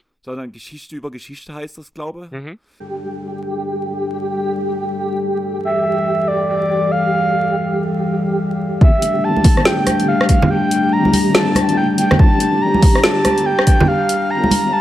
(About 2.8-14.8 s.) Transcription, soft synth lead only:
5.65 6.29 E5 loud
6.28 6.48 D5 medium
6.49 6.93 D5 loud
6.91 7.76 F5 loud
8.82 9.26 E5 loud
9.24 9.67 A5 loud
9.66 10.08 G5 loud
10.08 10.28 F5 loud
10.29 10.49 F5 medium
10.50 10.94 G5 loud
10.92 11.36 A#5 loud
11.35 11.77 A5 loud
11.77 11.87 G5 loud
11.98 12.21 G5 loud
12.19 12.63 A5 loud
12.62 13.03 A#5 loud
13.03 13.47 A5 loud
13.46 13.66 G5 loud
13.67 13.89 G5 loud
13.88 14.32 F5 loud
14.30 14.74 A#5 loud
14.72 14.81 A5 loud

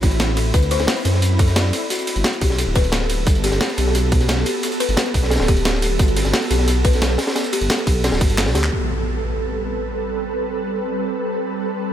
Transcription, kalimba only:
0.37 0.52 A4 medium
0.54 0.69 B4 medium
0.71 0.86 C5 loud
1.39 1.55 A4 loud
1.56 1.72 D5 medium
1.73 1.90 A4 medium
1.90 2.00 F#4 medium
2.41 2.57 G4 medium
2.59 2.74 A4 medium
2.76 2.91 B4 loud
3.44 3.59 G4 loud
3.61 3.70 A4 medium
3.78 3.94 G4 medium
3.95 4.04 F#4 medium
4.46 4.61 G4 medium
4.63 4.78 A4 medium
4.80 4.96 B4 loud
5.48 5.64 G4 loud
5.65 5.75 A4 medium
5.82 5.99 G4 medium
6.00 6.09 F#4 medium
6.51 6.66 G4 medium
6.68 6.83 A4 medium
6.85 7.00 B4 loud
7.53 7.68 G4 loud
7.70 7.79 A4 medium
7.87 8.03 G4 medium
8.04 8.13 F#4 medium
8.55 8.70 G4 medium

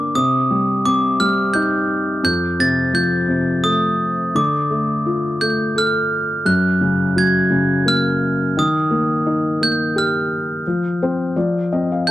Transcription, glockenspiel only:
0.15 0.87 D#6 medium
0.85 1.17 D6 medium
1.20 1.52 F6 medium
1.54 2.23 G6 medium
2.25 2.60 G6 medium
2.60 2.96 A6 medium
2.95 3.67 G6 medium
3.64 4.37 D#6 medium
4.36 5.44 D6 medium
5.41 5.77 G6 medium
5.78 6.50 F6 medium
6.46 7.19 F#6 medium
7.18 7.90 G#6 medium
7.88 8.59 F6 medium
8.59 9.65 D#6 medium
9.63 9.98 G6 medium
9.98 12.04 F6 medium
12.07 12.11 G6 medium

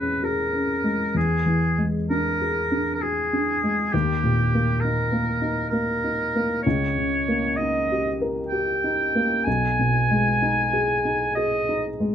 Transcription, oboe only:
0.00 0.26 B4 soft
0.24 1.16 A#4 soft
1.17 1.82 G#4 soft
2.10 2.91 A#4 soft
2.94 3.03 A#4 soft
3.01 3.93 G#4 soft
3.92 4.82 G4 soft
4.80 5.69 A#4 soft
5.69 6.62 A#4 soft
6.63 7.57 C#5 medium
7.56 8.23 D#5 medium
8.48 9.45 G5 medium
9.44 11.34 G#5 medium
11.35 11.83 D#5 soft

